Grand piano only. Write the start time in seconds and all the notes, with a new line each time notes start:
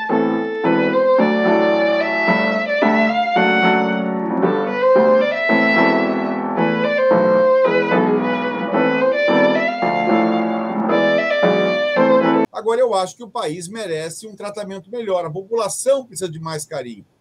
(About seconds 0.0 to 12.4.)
0.09 A1 A2 E3 B3 C4 A4
0.63 E1 E2 E3 B3 C4 A4
1.18 D2 D3 F#3 A3 D4 A4
1.43 A1 A2 F#3 A3 D4
1.48 A4
2.27 G1 G2 G3 A3 D4 A4
2.81 D2 D3 G3 A3 D4 A4
3.35 F#2 F#3 A3 D4 A4
3.61 F#2 F#3 A3 D4 A4
4.22 E2
4.29 F2
4.36 F#2
4.42 G1 G2 D3 G3 B3 G4
4.95 D2 D3 G3 B3 G4
5.49 A1 A2 E3 B3 C4 A4
5.74 E1 E2 E3 B3 C4 A4
6.57 E2 E3 A3 B3 A4
7.10 B1 B2 E3 A3 B3 A4
7.64 E2 E3 G#3 B3 G#4
7.90 B1 B2 E3 G#3 B3 G#4
8.53 F#1
8.60 G1
8.68 G#1
8.73 A1 A2 E3 B3 C4 A4
9.28 E1 E2 E3 B3 C4 A4
9.82 D2 D3 F3 A3 D4 A4
10.07 A1 A2 F3 A3 D4 A4
10.69 C#2
10.76 D2
10.83 D#2
10.89 E2 E3 G#3 B3 G#4
11.42 B1 B2 E3 G#3 B3 G#4
11.96 E2 E3 A3 C4 A4
12.21 E2 E3 A3 C4
12.25 A4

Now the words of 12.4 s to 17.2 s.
Agora, eu acho que o país merece um tratamento melhor. A população precisa de mais carinho.